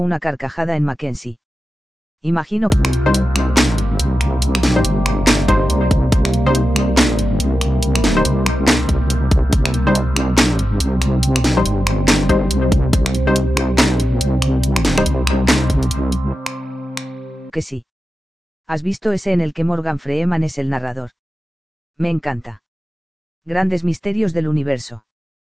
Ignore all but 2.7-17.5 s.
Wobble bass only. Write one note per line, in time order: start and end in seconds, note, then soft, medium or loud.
2.72 3.73 C2 loud
3.73 3.98 A1 loud
3.99 4.58 C2 loud
4.58 4.83 B1 loud
4.84 5.68 G1 loud
5.70 6.11 C2 loud
6.12 7.39 C2 loud
7.40 8.24 C2 loud
8.25 8.87 C2 loud
8.89 9.51 C2 loud
9.53 10.79 C2 loud
10.80 11.39 C2 loud
11.39 11.64 B1 loud
11.65 12.49 G1 loud
12.51 12.92 C2 loud
12.93 13.82 C2 medium
13.82 14.07 B1 medium
14.07 14.19 A#1 medium
14.21 15.05 C2 loud
15.06 15.90 C2 loud
15.91 16.32 C2 loud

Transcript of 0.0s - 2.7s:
una carcajada en Mackenzie. Imagino